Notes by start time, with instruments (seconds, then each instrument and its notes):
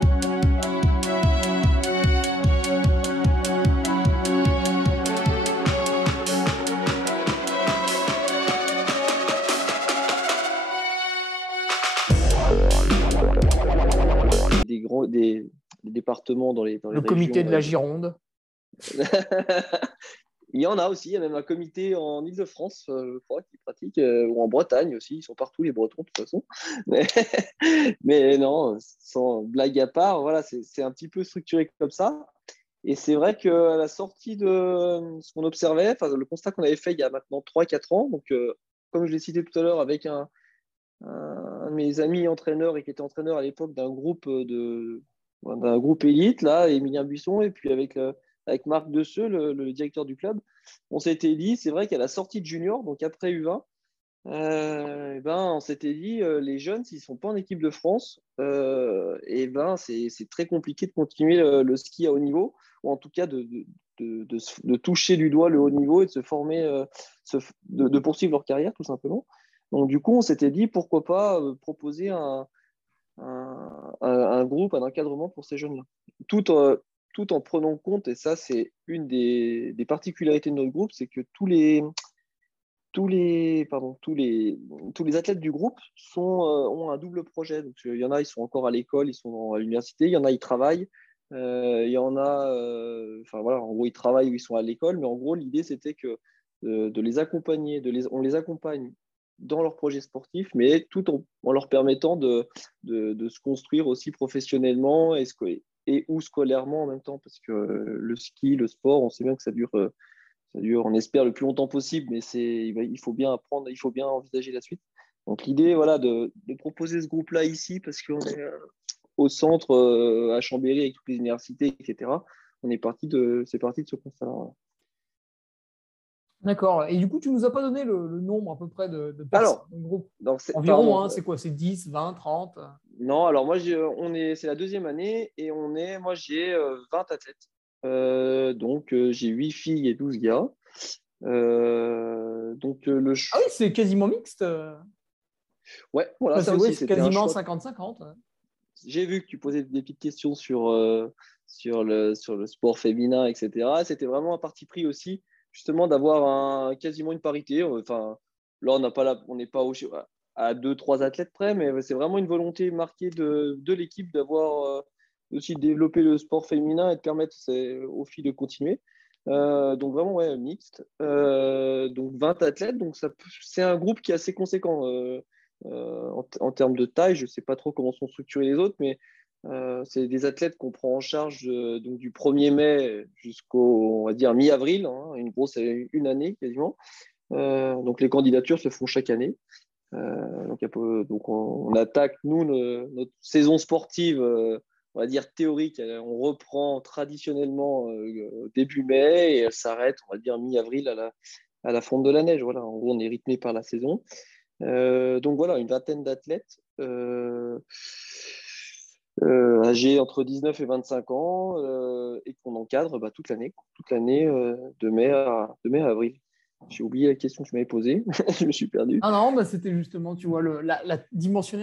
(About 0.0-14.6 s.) Already playing: supersaw synth F#3 C#4 C#5 F#5, violin section C#4, riser
0.02 kick
0.22 violin section C#4 C#5, closed hi-hat
0.43 kick
0.63 violin section E4 E5, closed hi-hat
0.83 kick
1.03 violin section E4 E5, closed hi-hat
1.23 kick
1.43 closed hi-hat
1.63 kick
1.84 violin section F#4 F#5, closed hi-hat
2.04 kick
2.24 closed hi-hat
2.44 violin section C#4 C#5, kick
2.64 closed hi-hat
2.84 kick
3.04 violin section C#4 C#5, closed hi-hat
3.24 kick
3.45 violin section C#4 C#5, closed hi-hat
3.65 kick
3.85 violin section E4 E5, closed hi-hat
4.05 kick
4.25 violin section C#4 C#5, closed hi-hat
4.45 kick
4.65 closed hi-hat
4.86 kick
5.06 violin section A3 A4, closed hi-hat
5.17 closed hi-hat
5.26 kick
5.46 closed hi-hat
5.66 violin section C#4 C#5, kick, snare
5.86 closed hi-hat
6.06 kick, snare
6.26 violin section C#4 C#5, open hi-hat
6.47 kick, snare
6.67 violin section C#4 C#5, closed hi-hat
6.87 kick, snare
7.07 violin section E4 E5, closed hi-hat
7.27 kick, snare
7.47 violin section E4 E5, closed hi-hat
7.67 kick, snare
7.88 open hi-hat
8.08 kick, snare
8.28 violin section F#4 F#5, closed hi-hat
8.48 kick, snare
8.68 closed hi-hat
8.88 violin section C#4 C#5, kick, snare
9.08 snare, closed hi-hat
9.28 kick, snare
9.49 violin section C#4 C#5, snare, open hi-hat
9.69 kick, snare
9.89 violin section C#4 C#5, snare, closed hi-hat
10.09 kick, snare
10.29 violin section E4 E5, snare, closed hi-hat
10.69 violin section F#4 F#5
11.50 violin section F#4 F#5
11.70 snare
11.83 snare
11.97 snare
12.10 wobble bass F#1, supersaw synth C#4 F#4 C#5, kick, crash, impact
12.30 closed hi-hat
12.51 wobble bass F#1
12.71 open hi-hat
12.91 wobble bass F#1, snare
13.11 wobble bass F#1, closed hi-hat
13.22 wobble bass F#1
13.42 wobble bass F#1, kick
13.51 closed hi-hat
13.92 closed hi-hat
14.23 wobble bass A1
14.32 wobble bass F#1, open hi-hat
14.52 wobble bass F#1, snare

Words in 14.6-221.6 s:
des des, départements dans les, dans Le comité de la Gironde. il y en a aussi, il y a même un comité en Ile-de-France, euh, je crois, qui pratique, euh, ou en Bretagne aussi, ils sont partout les Bretons de toute façon. Mais, mais non, sans blague à part, voilà, c'est un petit peu structuré comme ça. Et c'est vrai qu'à la sortie de ce qu'on observait, enfin, le constat qu'on avait fait il y a maintenant 3-4 ans, euh, comme je l'ai cité tout à l'heure avec un, de mes amis entraîneurs et qui était entraîneur à l'époque d'un groupe de, d'un groupe élite, là, Emilien Buisson, et puis avec, avec Marc Desseux, le, le, directeur du club. On s'était dit, c'est vrai qu'à la sortie de junior, donc après U20, euh, eh ben, on s'était dit, euh, les jeunes, s'ils ne sont pas en équipe de France, euh, et eh ben, c'est très compliqué de continuer le, ski à haut niveau, ou en tout cas de, de, de, toucher du doigt le haut niveau et de se former, de, poursuivre leur carrière, tout simplement. Donc, du coup, on s'était dit, pourquoi pas proposer un, un, un, groupe, un encadrement pour ces jeunes-là. Tout, tout en prenant compte, et ça, c'est une des, des particularités de notre groupe, c'est que tous les tous les, pardon, tous les, tous les athlètes du groupe sont, euh, ont un double projet. Donc, il y en a, ils sont encore à l'école, ils sont à l'université. Il y en a, ils travaillent. Euh, il y en a, euh, enfin voilà, en gros, ils travaillent ou ils sont à l'école. Mais en gros, l'idée, c'était que de les accompagner, de les, on les accompagne dans leur projet sportif, mais tout en, leur permettant de, de, de, se construire aussi professionnellement et, et ou scolairement en même temps, parce que le ski, le sport, on sait bien que ça dure ça dure, on espère, le plus longtemps possible, mais il faut bien apprendre, il faut bien envisager la suite. Donc l'idée, voilà, de, proposer ce groupe-là ici, parce qu'on est euh, au centre, euh, à Chambéry, avec toutes les universités, etc. On est parti de, c'est parti de ce constat-là. D'accord. Et du coup, tu nous as pas donné le, nombre à peu près de, personnes alors, groupe? Environ, hein, c'est quoi? C'est 10, 20, 30 Non, alors moi, on est, c'est la deuxième année et on est, moi, j'ai 20 euh, athlètes. Euh, donc, euh, j'ai 8 filles et 12 gars. Euh, donc, le Ah oui, c'est quasiment mixte. Ouais, voilà, ça aussi, c'est quasiment 50-50. J'ai vu que tu posais des petites questions sur, sur, le, sur le sport féminin, etc. C'était vraiment un parti pris aussi, justement, d'avoir un, quasiment une parité. Enfin, là, on n'a pas on n'est pas au, à deux, trois athlètes près, mais c'est vraiment une volonté marquée de, de l'équipe d'avoir aussi développer le sport féminin et de permettre aux filles de continuer. Euh, donc vraiment ouais, mixte. Euh, donc 20 athlètes, donc c'est un groupe qui est assez conséquent euh, en, termes de taille. Je ne sais pas trop comment sont structurés les autres, mais c'est des athlètes qu'on prend en charge donc du 1er mai jusqu'au on va dire mi-avril, hein, une grosse une année quasiment. donc les candidatures se font chaque année. donc, donc on, attaque nous notre saison sportive on va dire théorique, on reprend traditionnellement euh, début mai et elle s'arrête, on va dire mi-avril à la, fonte de la neige. Voilà, en gros, on est rythmé par la saison. Euh, donc voilà, une vingtaine d'athlètes euh, âgés entre 19 et 25 ans et qu'on encadre bah, toute l'année, toute l'année de, mai à, avril. J'ai oublié la question que je m'avais posée, je me suis perdu. Ah non, bah, c'était justement, tu vois, dimensionner